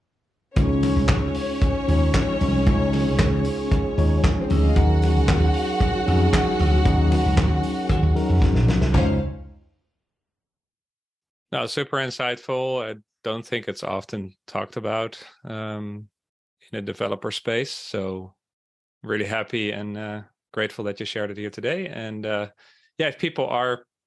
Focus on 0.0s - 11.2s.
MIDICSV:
0, 0, Header, 1, 6, 480
1, 0, Start_track
1, 0, Key_signature, -5, "major"
1, 0, Tempo, 523560
1, 516, Time_signature, 4, 2, 24, 8
1, 10275, End_track
2, 0, Start_track
2, 0, Title_t, "String section"
2, 0, Program_c, 0, 48
2, 512, Note_on_c, 0, 73, 97
2, 513, Note_on_c, 0, 61, 86
2, 3955, Note_off_c, 0, 73, 0
2, 3956, Note_off_c, 0, 61, 0
2, 4037, Note_on_c, 0, 60, 58
2, 4037, Note_on_c, 0, 72, 59
2, 4119, Note_off_c, 0, 60, 0
2, 4120, Note_off_c, 0, 72, 0
2, 4122, Note_on_c, 0, 73, 69
2, 4123, Note_on_c, 0, 61, 67
2, 4197, Note_on_c, 0, 63, 73
2, 4197, Note_on_c, 0, 75, 82
2, 4202, Note_off_c, 0, 73, 0
2, 4203, Note_off_c, 0, 61, 0
2, 4276, Note_on_c, 0, 77, 99
2, 4277, Note_on_c, 0, 65, 79
2, 4280, Note_off_c, 0, 63, 0
2, 4280, Note_off_c, 0, 75, 0
2, 4351, Note_on_c, 0, 66, 98
2, 4351, Note_on_c, 0, 78, 105
2, 4359, Note_off_c, 0, 65, 0
2, 4359, Note_off_c, 0, 77, 0
2, 7915, Note_off_c, 0, 66, 0
2, 7915, Note_off_c, 0, 78, 0
2, 8196, Note_on_c, 0, 61, 94
2, 8198, Note_on_c, 0, 72, 94
2, 8201, Note_on_c, 0, 77, 99
2, 8419, Note_off_c, 0, 61, 0
2, 8420, Note_off_c, 0, 72, 0
2, 8422, Note_off_c, 0, 77, 0
2, 10275, End_track
3, 0, Start_track
3, 0, Title_t, "Tine electric piano"
3, 0, Program_c, 1, 4
3, 513, Note_on_c, 1, 56, 76
3, 514, Note_on_c, 1, 61, 68
3, 521, Note_on_c, 1, 63, 68
3, 522, Note_on_c, 1, 65, 77
3, 524, Note_on_c, 1, 73, 75
3, 677, Control_c, 1, 64, 127
3, 1127, Note_off_c, 1, 56, 0
3, 1127, Note_off_c, 1, 61, 0
3, 1131, Note_off_c, 1, 63, 0
3, 1131, Note_off_c, 1, 65, 0
3, 1132, Note_off_c, 1, 73, 0
3, 1716, Note_on_c, 1, 56, 68
3, 1720, Note_on_c, 1, 61, 69
3, 1725, Note_on_c, 1, 63, 70
3, 1727, Note_on_c, 1, 65, 70
3, 1730, Note_on_c, 1, 73, 80
3, 2177, Note_off_c, 1, 56, 0
3, 2179, Note_off_c, 1, 61, 0
3, 2181, Note_off_c, 1, 63, 0
3, 2182, Note_off_c, 1, 65, 0
3, 2183, Note_off_c, 1, 73, 0
3, 2437, Note_on_c, 1, 56, 74
3, 2439, Note_on_c, 1, 61, 64
3, 2448, Note_on_c, 1, 63, 72
3, 2450, Note_on_c, 1, 65, 68
3, 2451, Note_on_c, 1, 73, 80
3, 3050, Note_off_c, 1, 56, 0
3, 3051, Note_off_c, 1, 61, 0
3, 3055, Note_off_c, 1, 63, 0
3, 3056, Note_off_c, 1, 65, 0
3, 3057, Note_off_c, 1, 73, 0
3, 3643, Note_on_c, 1, 56, 82
3, 3648, Note_on_c, 1, 61, 67
3, 3652, Note_on_c, 1, 65, 68
3, 3653, Note_on_c, 1, 63, 75
3, 3655, Note_on_c, 1, 73, 91
3, 4100, Note_off_c, 1, 56, 0
3, 4103, Note_off_c, 1, 61, 0
3, 4105, Note_off_c, 1, 63, 0
3, 4105, Note_off_c, 1, 65, 0
3, 4106, Note_off_c, 1, 73, 0
3, 4363, Note_on_c, 1, 54, 75
3, 4365, Note_on_c, 1, 61, 66
3, 4372, Note_on_c, 1, 63, 72
3, 4372, Note_on_c, 1, 66, 67
3, 4375, Control_c, 1, 64, 0
3, 4375, Note_on_c, 1, 70, 79
3, 4529, Control_c, 1, 64, 127
3, 4972, Note_off_c, 1, 54, 0
3, 4973, Note_off_c, 1, 61, 0
3, 4976, Note_off_c, 1, 63, 0
3, 4976, Note_off_c, 1, 66, 0
3, 4978, Note_off_c, 1, 70, 0
3, 5557, Note_on_c, 1, 54, 78
3, 5559, Note_on_c, 1, 61, 66
3, 5566, Note_on_c, 1, 63, 71
3, 5570, Note_on_c, 1, 66, 71
3, 5572, Note_on_c, 1, 68, 88
3, 6015, Note_off_c, 1, 54, 0
3, 6017, Note_off_c, 1, 61, 0
3, 6020, Note_off_c, 1, 63, 0
3, 6022, Note_off_c, 1, 66, 0
3, 6023, Note_off_c, 1, 68, 0
3, 6277, Note_on_c, 1, 54, 75
3, 6282, Note_on_c, 1, 61, 73
3, 6287, Note_on_c, 1, 66, 72
3, 6288, Note_on_c, 1, 63, 79
3, 6294, Note_on_c, 1, 68, 86
3, 6887, Note_off_c, 1, 54, 0
3, 6890, Note_off_c, 1, 61, 0
3, 6892, Note_off_c, 1, 66, 0
3, 6893, Note_off_c, 1, 63, 0
3, 6896, Note_off_c, 1, 68, 0
3, 7466, Note_on_c, 1, 54, 85
3, 7472, Note_on_c, 1, 61, 67
3, 7476, Note_on_c, 1, 63, 67
3, 7479, Note_on_c, 1, 66, 78
3, 7481, Note_on_c, 1, 70, 83
3, 7929, Note_off_c, 1, 54, 0
3, 7931, Note_off_c, 1, 61, 0
3, 7933, Note_off_c, 1, 63, 0
3, 7935, Note_off_c, 1, 66, 0
3, 7936, Note_off_c, 1, 70, 0
3, 8192, Note_on_c, 1, 61, 64
3, 8192, Note_on_c, 1, 63, 74
3, 8192, Note_on_c, 1, 72, 75
3, 8193, Note_on_c, 1, 56, 71
3, 8193, Note_on_c, 1, 65, 65
3, 8207, Control_c, 1, 64, 0
3, 8417, Note_off_c, 1, 56, 0
3, 8417, Note_off_c, 1, 61, 0
3, 8417, Note_off_c, 1, 63, 0
3, 8417, Note_off_c, 1, 65, 0
3, 8417, Note_off_c, 1, 72, 0
3, 10275, End_track
4, 0, Start_track
4, 0, Title_t, "French horn section"
4, 0, Program_c, 2, 60
4, 520, Note_on_c, 2, 61, 65
4, 526, Note_on_c, 2, 56, 73
4, 526, Note_on_c, 2, 68, 74
4, 528, Note_on_c, 2, 49, 68
4, 4327, Note_off_c, 2, 61, 0
4, 4330, Note_off_c, 2, 56, 0
4, 4331, Note_off_c, 2, 49, 0
4, 4363, Note_on_c, 2, 51, 74
4, 4363, Note_on_c, 2, 66, 81
4, 4367, Note_on_c, 2, 61, 74
4, 8034, Note_off_c, 2, 51, 0
4, 8034, Note_off_c, 2, 61, 0
4, 8034, Note_off_c, 2, 66, 0
4, 8034, Note_off_c, 2, 68, 0
4, 8189, Note_on_c, 2, 65, 60
4, 8190, Note_on_c, 2, 49, 68
4, 8191, Note_on_c, 2, 61, 63
4, 8196, Note_on_c, 2, 72, 68
4, 8415, Note_off_c, 2, 65, 0
4, 8416, Note_off_c, 2, 49, 0
4, 8417, Note_off_c, 2, 61, 0
4, 8419, Note_off_c, 2, 72, 0
4, 10275, End_track
5, 0, Start_track
5, 0, Title_t, "Slap bass"
5, 0, Program_c, 3, 36
5, 520, Note_on_c, 3, 37, 85
5, 784, Note_off_c, 3, 37, 0
5, 880, Note_on_c, 3, 36, 78
5, 968, Note_off_c, 3, 36, 0
5, 1000, Note_on_c, 3, 37, 87
5, 1176, Note_off_c, 3, 37, 0
5, 1726, Note_on_c, 3, 39, 82
5, 1901, Note_off_c, 3, 39, 0
5, 2209, Note_on_c, 3, 36, 91
5, 2450, Note_off_c, 3, 36, 0
5, 2450, Note_on_c, 3, 37, 91
5, 2805, Note_off_c, 3, 37, 0
5, 2805, Note_on_c, 3, 36, 87
5, 2892, Note_off_c, 3, 36, 0
5, 2927, Note_on_c, 3, 37, 77
5, 3102, Note_off_c, 3, 37, 0
5, 3645, Note_on_c, 3, 39, 92
5, 3820, Note_off_c, 3, 39, 0
5, 4133, Note_on_c, 3, 38, 81
5, 4305, Note_off_c, 3, 38, 0
5, 4366, Note_on_c, 3, 39, 83
5, 4728, Note_off_c, 3, 39, 0
5, 4728, Note_on_c, 3, 37, 81
5, 4814, Note_off_c, 3, 37, 0
5, 4845, Note_on_c, 3, 39, 80
5, 5019, Note_off_c, 3, 39, 0
5, 5573, Note_on_c, 3, 41, 93
5, 5744, Note_off_c, 3, 41, 0
5, 6051, Note_on_c, 3, 38, 92
5, 6223, Note_off_c, 3, 38, 0
5, 6288, Note_on_c, 3, 39, 86
5, 6549, Note_off_c, 3, 39, 0
5, 6654, Note_on_c, 3, 37, 93
5, 6736, Note_off_c, 3, 37, 0
5, 6764, Note_on_c, 3, 39, 82
5, 6938, Note_off_c, 3, 39, 0
5, 7241, Note_on_c, 3, 51, 99
5, 7328, Note_off_c, 3, 51, 0
5, 7358, Note_on_c, 3, 39, 83
5, 7446, Note_off_c, 3, 39, 0
5, 7604, Note_on_c, 3, 41, 97
5, 7689, Note_off_c, 3, 41, 0
5, 7841, Note_on_c, 3, 34, 93
5, 7967, Note_off_c, 3, 34, 0
5, 7967, Note_on_c, 3, 35, 81
5, 8051, Note_off_c, 3, 35, 0
5, 8081, Note_on_c, 3, 36, 85
5, 8167, Note_off_c, 3, 36, 0
5, 8198, Note_on_c, 3, 37, 86
5, 8420, Note_off_c, 3, 37, 0
5, 10275, End_track
6, 0, Start_track
6, 0, Title_t, "Drums"
6, 514, Note_on_c, 9, 42, 62
6, 519, Note_on_c, 9, 36, 115
6, 523, Note_on_c, 9, 62, 51
6, 606, Note_off_c, 9, 42, 0
6, 611, Note_off_c, 9, 36, 0
6, 614, Note_off_c, 9, 62, 0
6, 758, Note_on_c, 9, 46, 61
6, 763, Note_on_c, 9, 62, 53
6, 849, Note_off_c, 9, 46, 0
6, 855, Note_off_c, 9, 62, 0
6, 994, Note_on_c, 9, 38, 112
6, 995, Note_on_c, 9, 39, 92
6, 997, Note_on_c, 9, 36, 118
6, 998, Note_on_c, 9, 42, 60
6, 1004, Note_on_c, 9, 63, 81
6, 1085, Note_off_c, 9, 38, 0
6, 1086, Note_off_c, 9, 39, 0
6, 1089, Note_off_c, 9, 36, 0
6, 1089, Note_off_c, 9, 42, 0
6, 1096, Note_off_c, 9, 63, 0
6, 1232, Note_on_c, 9, 46, 70
6, 1324, Note_off_c, 9, 46, 0
6, 1481, Note_on_c, 9, 62, 57
6, 1482, Note_on_c, 9, 36, 108
6, 1486, Note_on_c, 9, 42, 56
6, 1573, Note_off_c, 9, 62, 0
6, 1574, Note_off_c, 9, 36, 0
6, 1577, Note_off_c, 9, 42, 0
6, 1727, Note_on_c, 9, 46, 54
6, 1731, Note_on_c, 9, 62, 35
6, 1819, Note_off_c, 9, 46, 0
6, 1822, Note_off_c, 9, 62, 0
6, 1960, Note_on_c, 9, 42, 62
6, 1963, Note_on_c, 9, 36, 99
6, 1965, Note_on_c, 9, 38, 101
6, 1966, Note_on_c, 9, 39, 86
6, 1977, Note_on_c, 9, 63, 72
6, 2052, Note_off_c, 9, 42, 0
6, 2055, Note_off_c, 9, 36, 0
6, 2057, Note_off_c, 9, 38, 0
6, 2058, Note_off_c, 9, 39, 0
6, 2069, Note_off_c, 9, 63, 0
6, 2205, Note_on_c, 9, 46, 54
6, 2213, Note_on_c, 9, 63, 78
6, 2297, Note_off_c, 9, 46, 0
6, 2305, Note_off_c, 9, 63, 0
6, 2441, Note_on_c, 9, 42, 57
6, 2446, Note_on_c, 9, 36, 120
6, 2451, Note_on_c, 9, 62, 55
6, 2533, Note_off_c, 9, 42, 0
6, 2538, Note_off_c, 9, 36, 0
6, 2543, Note_off_c, 9, 62, 0
6, 2686, Note_on_c, 9, 46, 72
6, 2693, Note_on_c, 9, 62, 48
6, 2778, Note_off_c, 9, 46, 0
6, 2785, Note_off_c, 9, 62, 0
6, 2924, Note_on_c, 9, 36, 109
6, 2926, Note_on_c, 9, 38, 104
6, 2926, Note_on_c, 9, 39, 84
6, 2929, Note_on_c, 9, 42, 63
6, 2933, Note_on_c, 9, 63, 71
6, 3016, Note_off_c, 9, 36, 0
6, 3017, Note_off_c, 9, 38, 0
6, 3018, Note_off_c, 9, 39, 0
6, 3021, Note_off_c, 9, 42, 0
6, 3024, Note_off_c, 9, 63, 0
6, 3158, Note_on_c, 9, 46, 66
6, 3250, Note_off_c, 9, 46, 0
6, 3406, Note_on_c, 9, 36, 102
6, 3407, Note_on_c, 9, 62, 59
6, 3410, Note_on_c, 9, 42, 51
6, 3498, Note_off_c, 9, 36, 0
6, 3499, Note_off_c, 9, 62, 0
6, 3502, Note_off_c, 9, 42, 0
6, 3652, Note_on_c, 9, 46, 51
6, 3744, Note_off_c, 9, 46, 0
6, 3885, Note_on_c, 9, 36, 115
6, 3885, Note_on_c, 9, 42, 66
6, 3890, Note_on_c, 9, 38, 104
6, 3891, Note_on_c, 9, 39, 86
6, 3897, Note_on_c, 9, 63, 73
6, 3976, Note_off_c, 9, 36, 0
6, 3977, Note_off_c, 9, 42, 0
6, 3982, Note_off_c, 9, 38, 0
6, 3983, Note_off_c, 9, 39, 0
6, 3989, Note_off_c, 9, 63, 0
6, 4124, Note_on_c, 9, 46, 55
6, 4131, Note_on_c, 9, 63, 78
6, 4215, Note_off_c, 9, 46, 0
6, 4223, Note_off_c, 9, 63, 0
6, 4363, Note_on_c, 9, 42, 66
6, 4367, Note_on_c, 9, 36, 110
6, 4376, Note_on_c, 9, 62, 46
6, 4454, Note_off_c, 9, 42, 0
6, 4458, Note_off_c, 9, 36, 0
6, 4467, Note_off_c, 9, 62, 0
6, 4603, Note_on_c, 9, 46, 62
6, 4616, Note_on_c, 9, 62, 54
6, 4694, Note_off_c, 9, 46, 0
6, 4708, Note_off_c, 9, 62, 0
6, 4843, Note_on_c, 9, 36, 121
6, 4846, Note_on_c, 9, 38, 107
6, 4847, Note_on_c, 9, 39, 87
6, 4848, Note_on_c, 9, 63, 72
6, 4850, Note_on_c, 9, 42, 64
6, 4934, Note_off_c, 9, 36, 0
6, 4938, Note_off_c, 9, 38, 0
6, 4939, Note_off_c, 9, 39, 0
6, 4940, Note_off_c, 9, 63, 0
6, 4942, Note_off_c, 9, 42, 0
6, 5078, Note_on_c, 9, 46, 71
6, 5169, Note_off_c, 9, 46, 0
6, 5322, Note_on_c, 9, 36, 99
6, 5326, Note_on_c, 9, 42, 53
6, 5328, Note_on_c, 9, 62, 63
6, 5414, Note_off_c, 9, 36, 0
6, 5417, Note_off_c, 9, 42, 0
6, 5419, Note_off_c, 9, 62, 0
6, 5570, Note_on_c, 9, 46, 48
6, 5571, Note_on_c, 9, 62, 33
6, 5661, Note_off_c, 9, 46, 0
6, 5662, Note_off_c, 9, 62, 0
6, 5803, Note_on_c, 9, 36, 99
6, 5806, Note_on_c, 9, 42, 76
6, 5810, Note_on_c, 9, 63, 67
6, 5811, Note_on_c, 9, 38, 123
6, 5812, Note_on_c, 9, 39, 97
6, 5894, Note_off_c, 9, 36, 0
6, 5898, Note_off_c, 9, 42, 0
6, 5902, Note_off_c, 9, 38, 0
6, 5902, Note_off_c, 9, 63, 0
6, 5903, Note_off_c, 9, 39, 0
6, 6046, Note_on_c, 9, 63, 76
6, 6048, Note_on_c, 9, 46, 54
6, 6138, Note_off_c, 9, 63, 0
6, 6140, Note_off_c, 9, 46, 0
6, 6282, Note_on_c, 9, 62, 53
6, 6284, Note_on_c, 9, 36, 122
6, 6285, Note_on_c, 9, 42, 62
6, 6374, Note_off_c, 9, 62, 0
6, 6376, Note_off_c, 9, 36, 0
6, 6377, Note_off_c, 9, 42, 0
6, 6524, Note_on_c, 9, 46, 64
6, 6526, Note_on_c, 9, 62, 54
6, 6616, Note_off_c, 9, 46, 0
6, 6618, Note_off_c, 9, 62, 0
6, 6759, Note_on_c, 9, 63, 73
6, 6760, Note_on_c, 9, 36, 123
6, 6764, Note_on_c, 9, 38, 112
6, 6765, Note_on_c, 9, 39, 86
6, 6768, Note_on_c, 9, 42, 69
6, 6850, Note_off_c, 9, 63, 0
6, 6852, Note_off_c, 9, 36, 0
6, 6856, Note_off_c, 9, 38, 0
6, 6857, Note_off_c, 9, 39, 0
6, 6860, Note_off_c, 9, 42, 0
6, 6997, Note_on_c, 9, 46, 66
6, 7088, Note_off_c, 9, 46, 0
6, 7237, Note_on_c, 9, 62, 57
6, 7238, Note_on_c, 9, 36, 98
6, 7239, Note_on_c, 9, 42, 51
6, 7328, Note_off_c, 9, 62, 0
6, 7330, Note_off_c, 9, 36, 0
6, 7331, Note_off_c, 9, 42, 0
6, 7483, Note_on_c, 9, 46, 51
6, 7575, Note_off_c, 9, 46, 0
6, 7717, Note_on_c, 9, 36, 110
6, 7721, Note_on_c, 9, 63, 80
6, 7725, Note_on_c, 9, 38, 56
6, 7809, Note_off_c, 9, 36, 0
6, 7813, Note_off_c, 9, 63, 0
6, 7816, Note_off_c, 9, 38, 0
6, 7841, Note_on_c, 9, 38, 64
6, 7933, Note_off_c, 9, 38, 0
6, 7961, Note_on_c, 9, 63, 75
6, 7962, Note_on_c, 9, 38, 97
6, 8053, Note_off_c, 9, 63, 0
6, 8054, Note_off_c, 9, 38, 0
6, 8080, Note_on_c, 9, 38, 79
6, 8172, Note_off_c, 9, 38, 0
6, 8196, Note_on_c, 9, 43, 108
6, 8196, Note_on_c, 9, 55, 78
6, 8198, Note_on_c, 9, 36, 103
6, 8199, Note_on_c, 9, 62, 80
6, 8288, Note_off_c, 9, 43, 0
6, 8288, Note_off_c, 9, 55, 0
6, 8290, Note_off_c, 9, 36, 0
6, 8291, Note_off_c, 9, 62, 0
6, 10275, End_track
0, 0, End_of_file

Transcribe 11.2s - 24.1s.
No, super insightful I don't think it's often talked about um, in a developer space. So really happy and uh, grateful that you shared it here today. And uh, yeah, if people are